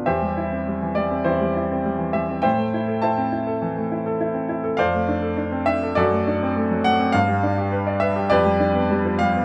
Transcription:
\new Staff \with { instrumentName = "Upright piano" } { \time 4/4 \key c \major \tempo 4 = 102 << { <g' c'' e''>4. d''8 <e' g' c''>4. e''8 | <c'' e'' g''>4 <c'' e'' a''>2~ <c'' e'' a''>8 r8 | <c'' d'' f''>4. e''8 <fis' a' d''>4. fis''8 | f''4. e''8 <g' b' d''>4. f''8 | } \\ { e,16 g16 e'16 c'16 g16 e16 g16 c'16 e,16 g16 e'16 c'16 g16 e16 g16 c'16 | a,16 a16 e'16 a'16 e'16 c'16 e'16 a'16 e16 a16 e'16 a'16 e'16 c'16 e'16 a'16 | f,16 a16 d'16 a'16 d'16 c'16 d'16 a'16 fis,16 a16 d'16 c'16 a16 fis16 a16 c'16 | g,16 g16 d'16 g'16 b'16 d''16 b'16 g'16 f,16 g16 d'16 b16 g16 f16 g16 b16 | } >> }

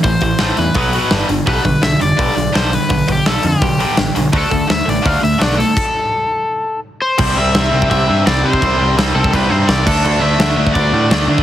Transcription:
<<
  \new Staff \with { instrumentName = "Overdriven electric guitar" } { \time 4/4 \key c \major \tempo 4 = 168 c''4. b'2 r8 | b'4 e''8 d''4. c''8 b'8~ | b'8 g'8 a'8 g'2 r8 | a'4 e''8 d''8 f''8 e''8 d''8 a'8~ |
a'2. r8 c''8~ | c''8 e''4. e''4 d''8 c''8~ | c''4 r8 a'8 b'8 c''8 d''8 a'8~ | a'8 e''4. d''2 | }
  \new Staff \with { instrumentName = "Distorted electric guitar" } { \clef bass \time 4/4 \key c \major <a, e>8 <a, e>8 <a, e a>8 <a, e>8 <b, fis b>8 <b, fis b>8 <g, d g>8 <g, d>8 | <g, d g>8 <g, d>8 <g, d>8 <g, d>8 <g, d g>8 <g, d>8 <g, d g>8 <g, d>8 | <g, d>8 <g, d>8 <g, d g>8 <g, d>8 <g, d>8 <g, d g>8 <g, d>8 <g, d>8 | <d a d'>8 <d a>8 <d a>8 <d a>8 <d a d'>8 <d a>8 <d a d'>8 <d a>8 |
r1 | <c g c'>8 <c g c'>8 <c g c'>8 <c g c'>8 <c g c'>8 <c g c'>8 <c g c'>8 <c g c'>8 | <c g c'>8 <c g c'>8 <c g c'>8 <c g c'>8 <c g c'>8 <c g c'>8 <c g c'>8 <d a d'>8 | <d a d'>8 <d a d'>8 <d a d'>8 <d a d'>8 <d a d'>8 <d a d'>8 <d a d'>8 <d a d'>8 | }
  \new Staff \with { instrumentName = "Picked electric bass" } { \clef bass \time 4/4 \key c \major a,,8 a,,8 a,,8 e,8 b,,4 g,,8 g,,8 | b,,8 b,,8 b,,8 f,,8 b,,8 b,,8 b,,4 | b,,8 b,,8 b,,8 f,8 b,,4 a,,8 b,,8 | d,8 d,8 d,8 a,,8 d,8 d,8 b,,4 |
r1 | c,8 c,8 c,8 c,8 c,8 g,8 c,8 c8 | c,8 c,8 c,8 c,8 c,8 g,8 c,8 d,8 | d,8 d,8 d,8 d,8 d,8 a,8 d,8 d8 | }
  \new DrumStaff \with { instrumentName = "Drums" } \drummode { \time 4/4 <hho bd>8 <hho bd>8 <hho sn>8 hho8 <hho bd>8 hho8 <hho sn>8 hho8 | <hho bd>8 <hho bd>8 <hho sn>8 hho8 <hho bd>8 hho8 <hho sn>8 hho8 | <hho bd>8 <hho bd>8 <hho sn>8 hho8 <hho bd>8 hho8 <hho sn>8 hho8 | <hho bd>8 <hho bd>8 <hho sn>8 hho8 <hho bd>8 hho8 <hho sn>8 hho8 |
<cymc bd>4 r4 r4 r4 | <cymc bd>4 <cymc sn>8. bd16 <cymc bd>4 <cymc sn>8. bd16 | <cymc bd>4 <cymc sn>8. bd16 <cymc bd>4 <cymc sn>8 <cymc bd>8 | cymc4 <cymc sn>8. bd16 <cymc bd>4 <cymc sn>8. bd16 | }
>>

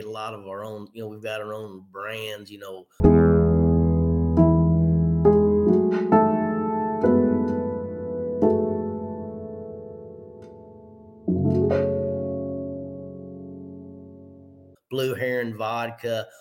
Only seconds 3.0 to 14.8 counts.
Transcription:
<<
  \new Staff \with { instrumentName = "Upright piano" } { \time 6/8 \key fis \minor \tempo 4. = 42 gis'4. <e e'>4 <gis gis'>8~ | <gis gis'>8 <a a'>4 <b b'>4. | a'2 r4 | r2. | }
  \new Staff \with { instrumentName = "Upright piano" } { \time 6/8 \key fis \minor <gis b e'>2. | <fis a fis'>4. <gis a fis'>8 r4 | <a fis' gis'>2. | <fis, cis a fis' gis' cis''>2. | }
  \new Staff \with { instrumentName = "Fretless electric bass" } { \clef bass \time 6/8 \key fis \minor e,2. | r2. | r2. | r2. | }
>>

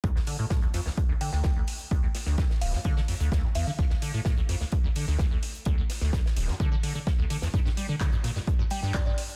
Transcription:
<<
  \new Staff \with { instrumentName = "Synth bell" } { \time 4/4 \key d \minor \tempo 4 = 128 r2 r8 g''16 g''16 r4 | r4. f''8. r4 r16 f''8~ | f''4 r2. | r1 |
r2 r8 g''16 g''16 d''16 d''16 r8 | }
  \new Staff \with { instrumentName = "Acid bass" } { \clef bass \time 4/4 \key d \minor d,16 d,16 d16 a,16 a,16 d,16 f,16 d,16 r16 d,16 d16 d,16 r16 d,16 r8 | d,16 d,16 r16 d,16 d,16 r16 d,,16 g,16 d16 d16 f,16 d,16 d,16 a,16 e,16 d16 | d,16 d,16 d16 a,16 a,16 d,16 f,16 d,16 r16 d,16 d16 d,16 d,16 d,16 r8 | d,16 d,16 r16 d,16 d,16 r16 d,,16 g,16 d16 d16 d16 d16 f16 d,16 d16 e,16 |
g,16 g,16 g16 d16 d16 g,16 bes,16 g,16 r16 g,16 g16 g,16 g,16 g,16 r8 | }
  \new DrumStaff \with { instrumentName = "Drums" } \drummode { \time 4/4 <hh bd>16 sn16 <hh hho>8 <hh bd sn>16 hh16 <hh hho sn>16 sn16 <hh bd>8 <hh hho>16 sn16 <hh bd sn>8 <hh hho>16 hh16 | <hh bd>8 <hh hho sn>16 sn16 <hh bd sn>16 sn16 <hh hho>16 sn16 <hh bd>16 sn16 hho16 hh16 <hh bd sn>8 <hh hho>8 | <hh bd>16 sn16 <hh hho>8 <hh bd sn>16 hh16 <hh hho sn>16 sn16 <hh bd>8 <hh hho>16 sn16 <hh bd sn>8 <hh hho>16 hh16 | <hh bd>8 <hh hho sn>16 sn16 <hh bd sn>16 sn16 <hh hho>16 sn16 <hh bd>8 hho16 hh16 <hh bd sn>8 <hh hho>16 <hh sn>16 |
<hh bd>16 sn16 <hh hho>8 <hc hh bd sn>16 hh16 <hh hho sn>16 sn16 <hh bd>8 <hh hho>16 sn16 <hc hh bd sn>8 <hh hho>16 hh16 | }
>>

